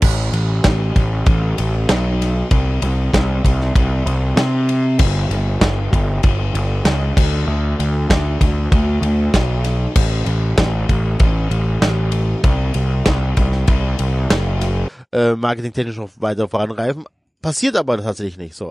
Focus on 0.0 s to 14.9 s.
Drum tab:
CC |x---------------|----------------|x-------------x-|----------------|
RD |--x-x-x-x-x-x-x-|x-x-x-x-x-x-x-x-|--x-x-x-x-x-x---|--x-x-x-x-x-x-x-|
SD |----o-------o-o-|----o--o----o---|----o-------o---|----o-------o-o-|
BD |o---o-o-o-------|o---o-o-o-------|o---o-o-o-----o-|----o-o-o---o---|

CC |x---------------|----------------|
RD |--x-x-x-x-x-x-x-|x-x-x-x-x-x-x-x-|
SD |----o-------o---|----o--o----o-o-|
BD |o---o-o-o-------|o---o-o-o-------|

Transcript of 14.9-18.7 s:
äh, marketingtechnisch noch weiter voranreifen. Passiert aber tatsächlich nicht so.